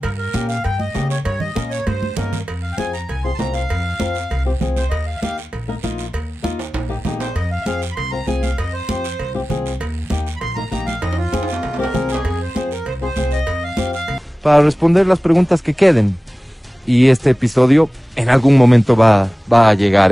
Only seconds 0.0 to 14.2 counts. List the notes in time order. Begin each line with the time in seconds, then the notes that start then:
0.03 G2 A#4, cowbell, high conga, long guiro
0.18 A#4
0.33 A#2 A#3 C#4 G4, high conga, short guiro
0.49 F5, short guiro
0.64 G2 G5, cowbell, high conga, long guiro
0.79 D#5, high conga
0.94 C#3 A#3 C#4 G4, high conga, low timbale, short guiro
1.10 C#5, short guiro
1.25 G2 C#5, cowbell, high conga, long guiro
1.40 D#5, low conga
1.55 A#2 A#3 C#4 A#4, high conga, short guiro
1.71 C#5, short guiro
1.86 G2 C5, cowbell, high conga, long guiro
2.03 high conga
2.17 G2 A#3 C#4 D#4 A#4, low conga, low timbale, short guiro
2.33 low conga, short guiro
2.48 F2, cowbell, high conga, long guiro
2.62 F5
2.72 G5
2.77 F2 C4 F4 G#4 G#5, high conga, short guiro
2.93 A#5, short guiro
3.08 C2 G#5, cowbell, high conga, long guiro
3.24 C4 F4 G#4 C6
3.35 A5
3.39 C2 C4 F4 A#4 A#5, high conga, low timbale, short guiro
3.54 F5, short guiro
3.69 F2, cowbell, high conga, long guiro
4.00 F2 C4 F4 A#4, high conga, short guiro
4.15 short guiro
4.30 C2, cowbell, high conga, long guiro
4.45 C4 F4 G4
4.61 C2 C4 F4 G#4, high conga, low conga, short guiro
4.76 C5, high conga, short guiro
4.90 D#2 D#5, cowbell, high conga, long guiro
5.06 F5
5.17 E5
5.22 D#2 A#3 D#4 G4 F5, high conga, short guiro
5.38 short guiro
5.53 A#1, cowbell, high conga, long guiro
5.68 A#3 D#4 A#4
5.83 A#1 A#3 D#4 F4, high conga, short guiro
5.98 short guiro
6.13 D#2, cowbell, high conga, long guiro
6.43 D#2 A#3 D#4 F4, high conga, short guiro
6.59 high timbale, short guiro
6.73 A#1, cowbell, high conga, high timbale, long guiro
6.89 A#3 D#4 G4
7.05 A#1 A#3 D#4 G4, high conga, low conga, low timbale, short guiro
7.20 C5, low timbale, short guiro
7.35 F2 D#5, cowbell, high conga, long guiro
7.51 F5
7.62 F2 E5
7.66 C4 F4 G#4 F5, high conga, short guiro
7.82 short guiro
7.92 B5
7.96 C2 C6, cowbell, high conga, long guiro
8.11 C4 F4 A#4 A#5
8.27 C2 C4 F4 G#4 G#5, high conga, short guiro
8.42 F5, high conga, short guiro
8.58 F2 D#5, cowbell, high conga, long guiro
8.73 C5
8.89 F2 C4 F4 G4, high conga, short guiro
9.04 short guiro
9.19 C2, cowbell, high conga, long guiro
9.34 C4 F4 G4
9.49 C2 C4 F4 G#4, high conga, low conga, short guiro
9.66 short guiro
9.80 D#2, cowbell, high conga, long guiro
10.10 D#2 A#3 D#4 G4, high conga, short guiro
10.27 short guiro
10.36 B5
10.41 A#1 C6, cowbell, high conga, long guiro
10.55 A#3 D#4 A#4 A#5, high conga
10.71 A#1 A#3 D#4 G4 A#5, high conga, short guiro
10.86 F5, high conga, short guiro
11.01 F2 D#5, cowbell, high timbale, long guiro
11.13 high timbale
11.17 F4
11.32 F2 C4 F4 G#4, high conga, high timbale, short guiro
11.43 high timbale
11.48 short guiro
11.53 low timbale
11.63 C2, cowbell, high conga, low timbale, long guiro
11.74 low timbale
11.78 C4 F4 G4 A#4
11.84 low timbale
11.93 C2 C4 F4 G#4, high conga, low conga, short guiro
12.09 G#4, short guiro
12.14 low timbale
12.25 F2, cowbell, high conga, long guiro
12.42 C5
12.55 F2 C4 F4 G#4, high conga, short guiro
12.71 A#4, short guiro
12.85 C2 C5, cowbell, high conga, long guiro
13.01 C4 F4 G#4 C5
13.16 C2 C4 F4 G#4, high conga, short guiro
13.31 D#5, short guiro
13.47 F2, cowbell, high conga, long guiro
13.63 F5
13.77 F2 C4 F4 G4, high conga, short guiro
13.93 F5, short guiro
14.08 C2, cowbell, high conga, long guiro